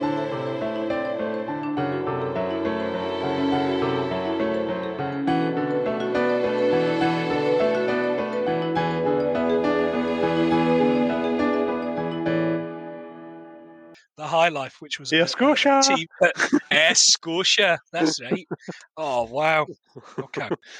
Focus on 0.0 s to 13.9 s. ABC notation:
X:1
M:3/4
L:1/16
Q:1/4=103
K:Ador
V:1 name="Grand piano"
a z A z e z d z c z a z | f z A z e z ^c z =c z f z | f z A z e z ^c z =c z f z | f z A z e z d z B z f z |
f z A z e z d z B z f z | ^g z ^G z e z d z B z g z | ^g z ^G z e z d z B z g z | d2 z8 z2 |]
V:2 name="Marimba"
z A z c z E z d z c z D | z F z A z E z c z A z ^C | z F z A z E z c z A z ^C | z A z B z F z d z B z E |
z A z B z F z d z B z E | z B z d z ^G z e z d z E | z B z d z ^G z e z d z E | E2 z8 z2 |]
V:3 name="String section"
[Ec]8- [Ec]3 z | [EA]12- | [EA]8- [EA]3 z | [DA]12- |
[DA]8- [DA]3 z | [B,^G]12- | [B,^G]8- [B,G]3 z | z12 |]
V:4 name="Grand piano" clef=bass
D, z C, z A, z C z A, z D, z | ^C, z =C, z F, z A, z F, z ^C, z | ^C, z =C, z F, z A, z F, z ^C, z | E, z D, z A, z B, z A, z E, z |
E, z D, z A, z B, z A, z E, z | E, z D, z B, z D z B, z E, z | E, z D, z B, z D z B, z E, z | E,2 z8 z2 |]
V:5 name="Bassoon" clef=bass
A,,12 | F,,12- | F,,12 | B,,12- |
B,,12 | E,,12- | E,,12 | A,,2 z8 z2 |]